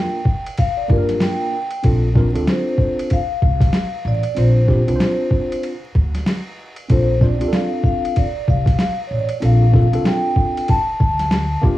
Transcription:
Already playing: tine electric piano A#3 D4 F4 A#4, vibraphone G5
0.25 kick
0.46 ride
0.57 vibraphone F5, kick, ride
0.77 vibraphone D5
0.88 upright bass G2, tine electric piano A#3 D4 F4 G4, vibraphone A#4, kick
0.98 tine electric piano A#4
1.09 snare, ride
1.20 vibraphone G5, snare, hi-hat pedal, ride
1.70 ride
1.83 upright bass A#1, tine electric piano C4 D4 F4 A4, kick, ride
2.14 tine electric piano C4 D4 F4 A#4, kick, snare
2.33 upright bass D2, tine electric piano C4 D4 F4 A4, ride
2.48 vibraphone C5, snare, hi-hat pedal, ride
2.78 kick
2.99 ride
3.10 vibraphone F5, kick, ride
3.42 upright bass C2, kick
3.60 kick, snare, ride
3.73 snare, hi-hat pedal, ride
4.05 upright bass A1, vibraphone D5
4.23 ride
4.35 upright bass A#1, tine electric piano C4 D4 F4 C5, vibraphone C5, ride
4.66 tine electric piano C4 D4 F4 G4, kick, snare
4.86 upright bass C2, tine electric piano C4 D4 F4 B4, ride
4.96 tine electric piano C5
5.00 snare, hi-hat pedal, ride
5.31 kick
5.52 ride
5.63 ride
5.95 upright bass D2, kick
6.14 snare, ride
6.26 snare, hi-hat pedal, ride
6.76 ride
6.88 upright bass A#1, tine electric piano C4 D4 F4 A4, vibraphone C5, kick, ride
7.20 tine electric piano C4 D4 F4 C5, vibraphone D5, kick, snare
7.39 upright bass D2, tine electric piano C4 D4 F4 G4, ride
7.48 tine electric piano A4
7.53 vibraphone F5, snare, hi-hat pedal, ride
7.83 vibraphone F5, kick
8.05 ride
8.16 vibraphone D5, kick, ride
8.48 upright bass C2, vibraphone F5, kick
8.66 kick, snare, ride
8.79 vibraphone F5, snare, hi-hat pedal, ride
9.07 upright bass A1, vibraphone C#5
9.14 vibraphone D5
9.29 ride
9.40 upright bass A#1, tine electric piano C4 D4 F4 A4, ride
9.45 vibraphone F5
9.72 tine electric piano C4 D4 F4 A4, kick, snare
9.92 upright bass C2, tine electric piano C4 D4 F4 A4, ride
10.05 vibraphone G5, snare, hi-hat pedal, ride
10.36 kick
10.57 ride
10.68 vibraphone A5, kick, ride
11.00 upright bass D2, kick
11.19 snare, ride
11.31 snare, hi-hat pedal, ride
11.62 upright bass D#2, tine electric piano A#3 D4 F4 G4, kick

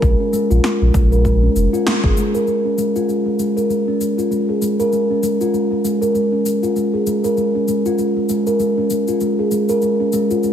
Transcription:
0.02 sub bass A#1, steel tongue drum G#3, kick, cabasa
0.20 steel tongue drum C#4
0.33 steel tongue drum G#3, cabasa
0.50 sub bass A#1, steel tongue drum F4, cabasa
0.64 steel tongue drum G#3, snare, cabasa
0.81 sub bass A#1, steel tongue drum G#3
0.94 sub bass A#1, steel tongue drum G#3, kick, cabasa
1.12 steel tongue drum A#4, cabasa
1.25 steel tongue drum G#3, kick, cabasa
1.43 steel tongue drum C#4
1.55 sub bass F1, steel tongue drum G#3, cabasa
1.73 steel tongue drum F4, cabasa
1.86 steel tongue drum G#3, snare, cabasa
2.04 sub bass G#1, steel tongue drum G#4, kick
2.17 steel tongue drum G#3, cabasa
2.35 steel tongue drum A#4, cabasa
2.47 steel tongue drum G#3, cabasa
2.65 steel tongue drum C#4
2.78 steel tongue drum G#3, cabasa
2.96 steel tongue drum F4, cabasa
3.09 steel tongue drum G#3, cabasa
3.26 steel tongue drum G#3
3.39 steel tongue drum G#3, cabasa
3.57 steel tongue drum A#4, cabasa
3.70 steel tongue drum G#3, cabasa
3.88 steel tongue drum C#4
4.01 steel tongue drum G#3, cabasa
4.18 steel tongue drum F4, cabasa
4.31 steel tongue drum G#3, cabasa
4.49 steel tongue drum G#4
4.62 steel tongue drum G#3, cabasa
4.80 steel tongue drum A#4, cabasa
4.92 steel tongue drum G#3, cabasa
5.10 steel tongue drum C#4
5.23 steel tongue drum G#3, cabasa
5.41 steel tongue drum F4, cabasa
5.54 steel tongue drum G#3, cabasa
5.71 steel tongue drum G#3
5.85 steel tongue drum G#3, cabasa
6.02 steel tongue drum A#4, cabasa
6.15 steel tongue drum G#3, cabasa
6.32 steel tongue drum C#4
6.45 steel tongue drum G#3, cabasa
6.63 steel tongue drum F4, cabasa
6.76 steel tongue drum G#3, cabasa
6.94 steel tongue drum G#4
7.07 steel tongue drum G#3, cabasa
7.24 steel tongue drum A#4, cabasa
7.37 steel tongue drum G#3, cabasa
7.55 steel tongue drum C#4
7.68 steel tongue drum G#3, cabasa
7.86 steel tongue drum F4, cabasa
7.98 steel tongue drum G#3, cabasa
8.17 steel tongue drum G#3
8.29 steel tongue drum G#3, cabasa
8.47 steel tongue drum A#4, cabasa
8.60 steel tongue drum G#3, cabasa
8.78 steel tongue drum C#4
8.90 steel tongue drum G#3, cabasa
9.08 steel tongue drum F4, cabasa
9.20 steel tongue drum G#3, cabasa
9.39 steel tongue drum G#4
9.51 steel tongue drum G#3, cabasa
9.69 steel tongue drum A#4, cabasa
9.82 steel tongue drum G#3, cabasa
10.00 steel tongue drum C#4
10.12 steel tongue drum G#3, cabasa
10.31 steel tongue drum F4, cabasa
10.43 steel tongue drum G#3, cabasa

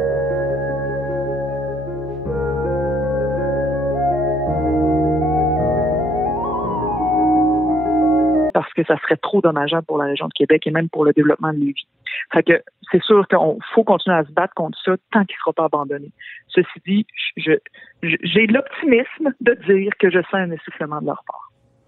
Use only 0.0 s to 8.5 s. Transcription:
Already playing: harp C#2 C#4 D#5, flute C#5
0.10 harp G#4
0.30 harp F4
0.49 harp G#4
0.69 harp C#4
0.89 harp G#4
1.09 harp F4
1.28 harp G#4
1.48 harp D#5
1.68 harp G#4
1.87 harp F4
2.08 harp G#4
2.25 harp C#2, flute A#4
2.45 harp G#4
2.64 harp F4, flute C5
2.84 harp G#4
3.03 harp C#4
3.20 harp G#4
3.37 harp F4, flute C#5
3.55 harp G#4
3.73 harp C#5
3.91 harp G#4, flute F5
4.10 harp F4, flute D#5
4.27 harp G#4
4.47 harp D#2, flute F5
4.66 harp G#4
4.84 harp F#4
5.04 harp G#4
5.21 harp C#4, flute F#5
5.40 harp G#4
5.57 harp A#1, flute D#5
5.77 harp G#4
5.92 harp F4
5.99 flute F5
6.11 harp G#4, flute F#5
6.25 harp C#4, flute G#5
6.37 flute A#5
6.44 harp G#4, flute C#6
6.53 flute B5
6.59 flute C#6
6.63 harp B1, flute B5
6.76 flute A#5
6.82 harp G#4
6.87 flute G#5
6.97 harp D#4, flute F#5
7.18 harp G#4
7.36 harp C#4
7.53 harp G#4
7.67 harp D#4, flute F5
7.85 harp G#4
8.01 harp C#5
8.19 harp G#4
8.34 harp D#4, flute D#5

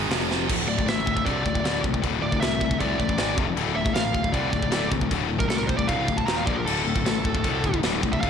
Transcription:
Already playing: distorted electric guitar G#3
0.09 picked electric bass F1, distorted electric guitar F2 C3 F3, snare, open hi-hat
0.31 snare
0.47 picked electric bass D1, distorted electric guitar D2 A2 D3, kick, crash, china
0.67 picked electric bass D1, distorted electric guitar D2 A2, lead electric guitar D5
0.78 distorted electric guitar D2 A2, kick
0.85 picked electric bass A1, distorted electric guitar D2 A2, lead electric guitar E5, snare, china
1.06 picked electric bass D1, distorted electric guitar D2 A2, kick
1.16 distorted electric guitar D2 A2, kick
1.25 picked electric bass C2, distorted electric guitar D2 A2 D3, lead electric guitar D5, kick, china
1.44 picked electric bass D1, distorted electric guitar D2 A2, kick
1.54 distorted electric guitar D2 A2, kick
1.63 picked electric bass D1, distorted electric guitar D2 A2 D3, snare, china
1.83 picked electric bass C2, distorted electric guitar D2 A2, kick
1.94 distorted electric guitar D2 A2, kick
2.02 picked electric bass D1, distorted electric guitar D2 A2 D3, kick, china
2.21 picked electric bass D1, distorted electric guitar D2 A2, lead electric guitar D5
2.32 distorted electric guitar D2 A2, kick
2.41 picked electric bass C2, distorted electric guitar D2 A2, lead electric guitar E5, snare, china
2.61 distorted electric guitar D2 A2, kick
2.71 distorted electric guitar D2 A2, kick
2.80 picked electric bass C2, distorted electric guitar D2 A2 D3, lead electric guitar D5, kick, china
2.99 picked electric bass A1, distorted electric guitar D2 A2, kick
3.08 distorted electric guitar D2 A2, kick
3.18 picked electric bass G#1, distorted electric guitar G#2 D#3 G#3, snare, china
3.37 picked electric bass F1, distorted electric guitar F2 C3 F3, kick
3.48 distorted electric guitar F2 C3
3.56 picked electric bass D1, distorted electric guitar D2 A2 D3, china
3.74 picked electric bass D1, distorted electric guitar D2 A2, lead electric guitar E5
3.85 distorted electric guitar D2 A2, kick
3.93 picked electric bass A1, distorted electric guitar D2 A2, lead electric guitar F5, snare, china
4.13 picked electric bass D1, distorted electric guitar D2 A2, kick
4.23 distorted electric guitar D2 A2, kick
4.32 picked electric bass C2, distorted electric guitar D2 A2 D3, lead electric guitar D5, kick, china
4.52 picked electric bass D1, distorted electric guitar D2 A2, kick
4.62 distorted electric guitar D2 A2, kick
4.70 picked electric bass D1, distorted electric guitar D2 A2 D3, snare, china
4.91 picked electric bass C2, distorted electric guitar D2 A2, kick
5.01 distorted electric guitar D2 A2, kick
5.11 picked electric bass D1, distorted electric guitar D2 A2 D3, kick, china
5.28 picked electric bass D1, distorted electric guitar D2 A2
5.38 distorted electric guitar D2 A2, lead electric guitar A#4, kick
5.48 picked electric bass C2, distorted electric guitar D2 A2, lead electric guitar A4, snare, china
5.58 lead electric guitar A#4
5.67 distorted electric guitar D2 A2, lead electric guitar C5, kick
5.77 distorted electric guitar D2 A2, lead electric guitar D5, kick
5.87 picked electric bass C2, distorted electric guitar D2 A2 D3, lead electric guitar F5, kick, china
6.07 picked electric bass D1, distorted electric guitar D2 A2, kick
6.17 distorted electric guitar D2 A2, lead electric guitar A5, kick
6.26 picked electric bass D#1, distorted electric guitar D#2 A#2 D#3, lead electric guitar A#5, snare, china
6.36 lead electric guitar F5
6.46 picked electric bass A#1, distorted electric guitar A#2 F3 A#3, lead electric guitar D5, kick
6.56 distorted electric guitar A#2 F3, lead electric guitar A#4
6.66 picked electric bass D1, distorted electric guitar D2 A2 D3, lead electric guitar A4, china, crash
6.85 picked electric bass D1, distorted electric guitar D2 A2
6.95 distorted electric guitar D2 A2, kick
7.04 picked electric bass A1, distorted electric guitar D2 A2, snare, china
7.24 picked electric bass D1, distorted electric guitar D2 A2, kick
7.35 distorted electric guitar D2 A2, kick
7.44 picked electric bass C2, distorted electric guitar D2 A2 D3, kick, china
7.64 picked electric bass D1, distorted electric guitar D2 A2, kick
7.73 distorted electric guitar D2 A2, kick
7.82 picked electric bass D1, distorted electric guitar D2 A2 D3, snare, china
8.03 picked electric bass C2, distorted electric guitar D2 A2, kick
8.12 distorted electric guitar D2 A2, lead electric guitar E5, kick
8.21 picked electric bass D1, distorted electric guitar D2 A2 D3, lead electric guitar F5, kick, china

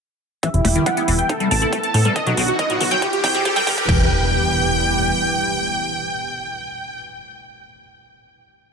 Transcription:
0.43 acid bass E3, analog synth pad E3 G3 B3 G4, supersaw synth E5, synth pluck E5, kick, closed hi-hat, riser
0.54 analog synth bass E1, synth pluck E4, supersaw synth E4, closed hi-hat
0.65 analog synth bass E1, acid bass A3, synth pluck E4, supersaw synth E4, kick, open hi-hat
0.75 acid bass D#3, supersaw synth E4, synth pluck E4, closed hi-hat
0.86 acid bass G3, synth pluck F#5, supersaw synth F#5, kick, closed hi-hat
0.97 acid bass B3, synth pluck E4, supersaw synth E4, closed hi-hat
1.08 analog synth bass E1, acid bass E3, synth pluck E4, supersaw synth E4, open hi-hat
1.19 synth pluck G5, supersaw synth G5, closed hi-hat
1.29 analog synth pad C3 A3 E4, acid bass D#4, synth pluck A4, supersaw synth A4, kick, closed hi-hat
1.40 acid bass G3, supersaw synth A4, synth pluck A4, closed hi-hat
1.51 analog synth bass A1, acid bass C4, supersaw synth A5, synth pluck A5, open hi-hat
1.62 acid bass E4, supersaw synth A4, synth pluck A4, closed hi-hat
1.73 acid bass A3, supersaw synth A4, synth pluck A4, kick, closed hi-hat
1.83 supersaw synth A5, synth pluck A5, closed hi-hat
1.94 analog synth bass A2, acid bass D#4, supersaw synth A4, synth pluck A4, open hi-hat
2.05 acid bass G3, supersaw synth A4, synth pluck A4, closed hi-hat
2.16 acid bass D#3, analog synth pad D#3 F#3 F#4, supersaw synth D#5, synth pluck D#5, kick, closed hi-hat
2.26 analog synth bass B1, acid bass F#3, supersaw synth F#4, synth pluck F#4, closed hi-hat
2.37 analog synth bass B1, acid bass B2, supersaw synth F#4, synth pluck F#4, open hi-hat
2.48 supersaw synth F#4, synth pluck F#4, closed hi-hat
2.59 acid bass D#3, synth pluck D#5, supersaw synth D#5, kick, closed hi-hat
2.70 acid bass A2, supersaw synth F#4, synth pluck F#4, closed hi-hat
2.80 analog synth bass B1, acid bass D#3, supersaw synth F#4, synth pluck F#4, open hi-hat
2.91 acid bass F#3, supersaw synth G5, synth pluck G5, closed hi-hat
3.02 acid bass C3, analog synth pad E3 G3 C4 G4, supersaw synth G4, synth pluck G4, kick, closed hi-hat
3.13 supersaw synth G4, synth pluck G4, closed hi-hat
3.24 analog synth bass C2, acid bass F#3, supersaw synth G5, synth pluck G5, kick, open hi-hat
3.34 acid bass B2, supersaw synth G4, synth pluck G4, closed hi-hat
3.45 acid bass E3, synth pluck G4, supersaw synth G4, kick, closed hi-hat
3.56 acid bass G3, supersaw synth G5, synth pluck G5, kick, closed hi-hat
3.67 analog synth bass G1, acid bass C3, supersaw synth G4, synth pluck G4, kick, open hi-hat
3.78 supersaw synth G4, synth pluck G4, kick, closed hi-hat
3.88 analog synth bass E1, acid bass E3, analog synth pad E3 G3 B3 G4, supersaw synth G5, synth pluck G5, kick, crash, impact

